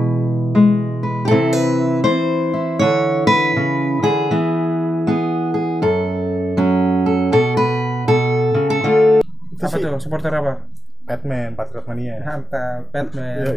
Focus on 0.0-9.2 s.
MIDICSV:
0, 0, Header, 1, 2, 480
1, 0, Start_track
1, 0, Tempo, 754717
1, 822, Time_signature, 4, 2, 24, 8
1, 5860, End_track
2, 0, Start_track
2, 0, Title_t, "Steel-string acoustic guitar"
2, 0, Program_c, 0, 25
2, 0, Note_on_c, 0, 47, 62
2, 0, Note_on_c, 0, 52, 75
2, 0, Note_on_c, 0, 56, 64
2, 0, Note_on_c, 0, 68, 86
2, 0, Note_on_c, 0, 71, 43
2, 159, Note_off_c, 0, 68, 0
2, 342, Note_off_c, 0, 56, 0
2, 349, Note_on_c, 0, 56, 62
2, 648, Note_off_c, 0, 71, 0
2, 655, Note_on_c, 0, 71, 41
2, 795, Note_on_c, 0, 67, 58
2, 804, Note_off_c, 0, 56, 0
2, 805, Note_off_c, 0, 47, 0
2, 807, Note_off_c, 0, 71, 0
2, 812, Note_on_c, 0, 69, 101
2, 820, Note_off_c, 0, 67, 0
2, 833, Note_off_c, 0, 52, 0
2, 833, Note_on_c, 0, 48, 69
2, 833, Note_on_c, 0, 52, 53
2, 838, Note_on_c, 0, 60, 49
2, 844, Note_on_c, 0, 64, 50
2, 971, Note_off_c, 0, 69, 0
2, 971, Note_on_c, 0, 71, 86
2, 1294, Note_off_c, 0, 71, 0
2, 1296, Note_on_c, 0, 72, 95
2, 1297, Note_off_c, 0, 52, 0
2, 1305, Note_on_c, 0, 52, 61
2, 1307, Note_off_c, 0, 48, 0
2, 1605, Note_off_c, 0, 64, 0
2, 1613, Note_on_c, 0, 64, 45
2, 1765, Note_off_c, 0, 64, 0
2, 1768, Note_off_c, 0, 60, 0
2, 1775, Note_off_c, 0, 72, 0
2, 1777, Note_on_c, 0, 73, 98
2, 1789, Note_on_c, 0, 50, 74
2, 2077, Note_off_c, 0, 73, 0
2, 2080, Note_on_c, 0, 71, 108
2, 2264, Note_off_c, 0, 50, 0
2, 2267, Note_on_c, 0, 49, 66
2, 2557, Note_off_c, 0, 49, 0
2, 2560, Note_on_c, 0, 50, 58
2, 2566, Note_on_c, 0, 68, 76
2, 2732, Note_off_c, 0, 52, 0
2, 2740, Note_off_c, 0, 50, 0
2, 2740, Note_off_c, 0, 71, 0
2, 2740, Note_on_c, 0, 52, 74
2, 2745, Note_on_c, 0, 59, 54
2, 3218, Note_off_c, 0, 59, 0
2, 3224, Note_off_c, 0, 68, 0
2, 3226, Note_on_c, 0, 59, 63
2, 3232, Note_on_c, 0, 68, 51
2, 3516, Note_off_c, 0, 68, 0
2, 3524, Note_on_c, 0, 68, 47
2, 3681, Note_off_c, 0, 68, 0
2, 3683, Note_off_c, 0, 59, 0
2, 3701, Note_off_c, 0, 52, 0
2, 3701, Note_on_c, 0, 42, 75
2, 3705, Note_on_c, 0, 69, 71
2, 4180, Note_on_c, 0, 54, 64
2, 4184, Note_on_c, 0, 61, 59
2, 4488, Note_off_c, 0, 69, 0
2, 4491, Note_on_c, 0, 69, 55
2, 4641, Note_off_c, 0, 54, 0
2, 4656, Note_on_c, 0, 47, 76
2, 4658, Note_off_c, 0, 69, 0
2, 4661, Note_on_c, 0, 69, 95
2, 4663, Note_off_c, 0, 42, 0
2, 4663, Note_off_c, 0, 61, 0
2, 4812, Note_off_c, 0, 69, 0
2, 4815, Note_on_c, 0, 71, 90
2, 5130, Note_off_c, 0, 47, 0
2, 5137, Note_off_c, 0, 71, 0
2, 5137, Note_on_c, 0, 47, 68
2, 5139, Note_on_c, 0, 69, 96
2, 5432, Note_off_c, 0, 47, 0
2, 5434, Note_on_c, 0, 49, 60
2, 5526, Note_off_c, 0, 69, 0
2, 5534, Note_on_c, 0, 69, 89
2, 5618, Note_off_c, 0, 49, 0
2, 5621, Note_on_c, 0, 50, 77
2, 5625, Note_on_c, 0, 57, 52
2, 5630, Note_on_c, 0, 65, 48
2, 5860, Note_off_c, 0, 50, 0
2, 5860, Note_off_c, 0, 57, 0
2, 5860, Note_off_c, 0, 65, 0
2, 5860, Note_off_c, 0, 69, 0
2, 5860, End_track
0, 0, End_of_file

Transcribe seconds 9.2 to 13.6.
itu apa sih. tuh? Supporter apa Batman Patriot Mania mantap Batman.